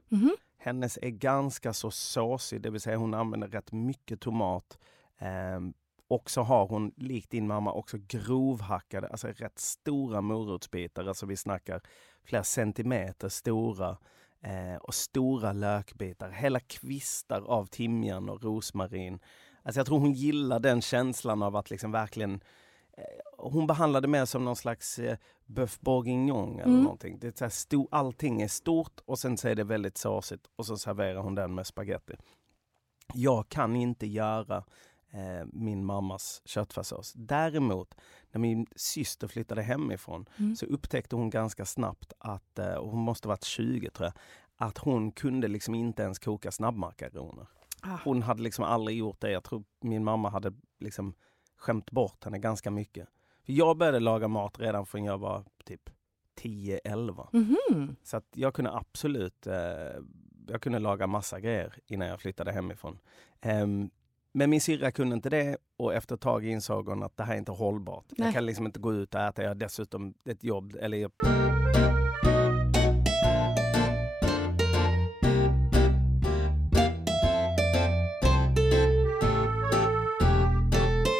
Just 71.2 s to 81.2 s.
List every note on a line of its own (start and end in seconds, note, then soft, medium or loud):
71.22 72.03 C2 medium
71.22 71.45 C3 medium
71.22 71.45 G3 medium
71.22 71.46 A#3 medium
71.22 71.46 D#4 medium
71.22 71.46 G4 medium
71.22 71.66 A#4 medium
71.64 71.74 C5 medium
71.73 71.85 C3 medium
71.73 71.85 G3 medium
71.73 71.85 A#3 loud
71.73 71.85 D#4 loud
71.73 71.85 G4 medium
71.73 72.15 A#4 medium
72.14 72.23 D5 medium
72.23 73.03 B1 medium
72.23 72.46 B2 medium
72.23 72.46 F#3 medium
72.23 72.45 A3 medium
72.23 72.46 D#4 medium
72.23 72.46 F#4 medium
72.23 72.61 D#5 medium
72.74 72.85 B2 medium
72.74 72.85 F#3 medium
72.74 72.86 A3 medium
72.74 72.85 D#4 medium
72.74 72.86 F#4 medium
72.74 72.83 F#5 loud
73.06 73.56 E5 medium
73.22 74.02 A#1 medium
73.22 73.45 D3 medium
73.22 73.45 F3 medium
73.22 73.45 A#3 medium
73.22 73.45 D4 medium
73.22 73.45 A4 medium
73.57 74.26 D5 medium
73.74 73.85 D3 medium
73.74 73.85 F3 medium
73.74 73.85 A#3 loud
73.74 73.85 D4 loud
73.74 73.85 A4 loud
74.22 75.02 F2 medium
74.22 74.44 D3 medium
74.22 74.44 F3 medium
74.22 74.44 A#3 medium
74.22 74.45 D4 medium
74.22 74.45 A4 medium
74.28 74.36 C5 medium
74.59 75.03 A#4 medium
74.73 74.84 D3 medium
74.73 74.84 F3 medium
74.73 74.85 A#3 medium
74.73 74.85 D4 medium
74.73 74.85 A4 medium
75.22 75.62 C2 medium
75.22 75.45 C3 medium
75.22 75.45 G3 medium
75.22 75.45 A#3 medium
75.22 75.45 E4 medium
75.22 75.45 G4 medium
75.72 76.15 C2 medium
75.72 75.84 C3 medium
75.72 75.85 G3 loud
75.72 75.85 A#3 medium
75.72 75.85 E4 loud
75.72 75.85 G4 loud
76.22 76.65 D2 medium
76.22 76.45 C3 medium
76.22 76.45 G3 medium
76.22 76.45 A#3 medium
76.22 76.45 E4 medium
76.22 76.45 G4 medium
76.72 77.15 E2 medium
76.72 76.85 C3 medium
76.72 76.85 G3 medium
76.72 76.85 A#3 medium
76.72 76.85 E4 medium
76.72 76.85 G4 medium
76.77 76.85 F5 medium
77.07 77.57 E5 loud
77.22 78.02 F2 medium
77.22 77.44 F3 medium
77.22 77.44 C4 medium
77.22 77.44 E4 medium
77.22 77.45 A4 medium
77.58 78.20 D5 medium
77.73 77.84 F3 medium
77.73 77.84 C4 medium
77.73 77.84 E4 medium
77.73 77.85 A4 medium
78.22 79.02 C2 medium
78.22 78.43 F3 medium
78.22 78.44 C4 medium
78.22 78.44 E4 medium
78.22 78.44 A4 medium
78.22 78.33 C5 medium
78.56 79.02 A4 medium
78.71 78.83 F3 medium
78.71 78.83 C4 medium
78.71 78.83 E4 medium
78.71 78.83 A4 medium
79.04 79.21 G4 medium
79.20 80.02 A1 medium
79.20 79.43 C#3 medium
79.20 79.43 E3 medium
79.20 79.43 A3 medium
79.20 79.43 C#4 medium
79.20 79.43 G4 medium
79.20 79.63 A4 medium
79.63 79.72 C#5 medium
79.69 79.83 C#3 medium
79.69 79.83 E3 medium
79.69 79.83 A3 medium
79.69 79.83 C#4 loud
79.69 79.83 G4 loud
79.69 80.22 A4 medium
80.20 81.01 E1 medium
80.20 80.43 C#3 medium
80.20 80.42 E3 medium
80.20 80.43 A3 medium
80.20 80.43 C#4 medium
80.20 80.59 G4 medium
80.20 80.43 G4 medium
80.72 80.83 C#3 medium
80.72 80.83 E3 medium
80.72 80.83 A3 medium
80.72 80.83 C#4 medium
80.72 80.83 G4 medium
80.72 81.03 A4 medium
81.05 81.20 C5 medium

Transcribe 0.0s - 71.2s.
Mhm. Hennes är ganska så såsig, det vill säga hon använder rätt mycket tomat. Ehm, och så har hon, likt din mamma, också grovhackade, alltså rätt stora morotsbitar. Alltså vi snackar flera centimeter stora. Eh, och stora lökbitar, hela kvistar av timjan och rosmarin. Alltså jag tror hon gillar den känslan av att liksom verkligen eh, hon behandlade mer som någon slags eh, boeuf bourguignon eller Mm. någonting. Det är så här sto- allting är stort och sen så är det väldigt såsigt och så serverar hon den med spaghetti. Jag kan inte göra eh, min mammas köttfärssås. Däremot, när min syster flyttade hemifrån Mm. så upptäckte hon ganska snabbt att, eh, och hon måste varit 20 tror jag, att hon kunde liksom inte ens koka snabbmakaroner. Ah. Hon hade liksom aldrig gjort det. Jag tror min mamma hade liksom skämt bort henne ganska mycket. För jag började laga mat redan från jag var typ 10-11. Mhm. Så att jag kunde absolut, eh, jag kunde laga massa grejer innan jag flyttade hemifrån. Ehm, men min syrra kunde inte det och efter ett tag insåg hon att det här är inte hållbart. Nej. Jag kan liksom inte gå ut och äta, jag har dessutom ett jobb, eller jag